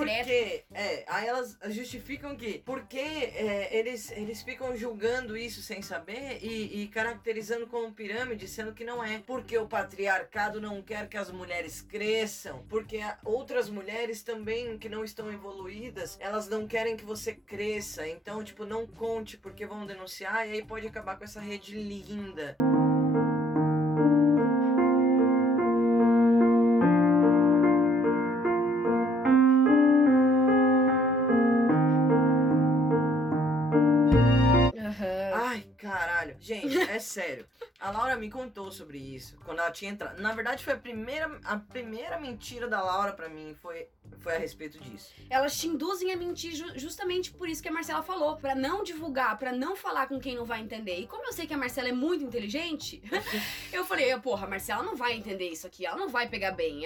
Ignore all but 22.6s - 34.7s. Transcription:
Already playing: D#3 A#3 C4
22.73 D#3
23.14 A#3
23.56 D#3
23.97 A#3 D4
24.37 A#3 C4
24.78 F4
25.18 A#3
25.58 A#3 F4
26.00 A#3
26.41 F4
26.81 F3 D4
27.22 A#3
27.63 F4
28.04 A#3
28.45 F4
28.85 A#3
29.25 C4
29.66 D4 G#4
30.06 C4
30.48 G#4
30.88 C4
31.29 A#3 G#4
31.69 D#3 C4
32.10 A#3
32.51 D#3
32.91 A#3
33.32 D#3
33.72 A#3 D4
34.12 A#1 A#3 C4 F4 D5 A#5
34.54 F4

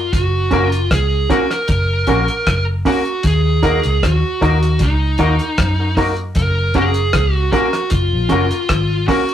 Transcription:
Already playing: F4
0.13 F#1 F#4, kick, closed hi-hat
0.51 F#1 A#3 C#4 F#4 A#4, kick, closed hi-hat
0.68 F4, closed hi-hat
0.91 C#2 G#4, kick, cross-stick, closed hi-hat
1.30 A#3 C#4 F#4 A#4, kick, closed hi-hat
1.51 F#4 A#4, cross-stick, closed hi-hat
1.68 F#1, kick, closed hi-hat
2.07 A#1 A#3 C#4 F#4 A#4, kick, closed hi-hat
2.28 F#4 A#4, closed hi-hat
2.47 F#1, kick, cross-stick, closed hi-hat
2.85 A#3 C#4 F#4 A#4, kick, open hi-hat
3.05 closed hi-hat
3.23 D#2 G#4, kick, closed hi-hat
3.63 A#3 D#4 F#4 A#4, kick, closed hi-hat
3.83 C#2, closed hi-hat
4.03 D#2 F#4, kick, cross-stick, closed hi-hat
4.41 D#2 A#3 D#4 F#4 A#4, kick, closed hi-hat
4.63 F#4 A#4, closed hi-hat
4.79 C#2 D#4, kick, closed hi-hat
5.18 D#2 A#3 D#4 F#4 A#4, kick, closed hi-hat
5.39 F#4 A#4, closed hi-hat
5.58 F#2, kick, cross-stick, closed hi-hat
5.79 F#4 A#4
5.97 A#3 D#4 F#4 A#4, kick, cross-stick, open hi-hat
6.17 closed hi-hat
6.35 F#1 A#4, kick, closed hi-hat
6.74 F#1 A#3 C#4 F#4 G#4 A#4, kick, closed hi-hat
6.94 closed hi-hat
7.13 C#2, kick, cross-stick, closed hi-hat
7.34 F#4
7.52 A#3 C#4 F#4 A#4, kick, closed hi-hat
7.73 F#4 A#4, cross-stick, closed hi-hat
7.90 F#1 F4, kick, closed hi-hat
8.13 A#1
8.29 F#1 A#3 C#4 F#4 A#4, kick, closed hi-hat
8.51 F#4 A#4, closed hi-hat
8.69 G#1, kick, cross-stick, closed hi-hat
9.08 A#3 C#4 F#4 A#4, kick, cross-stick, open hi-hat
9.29 closed hi-hat

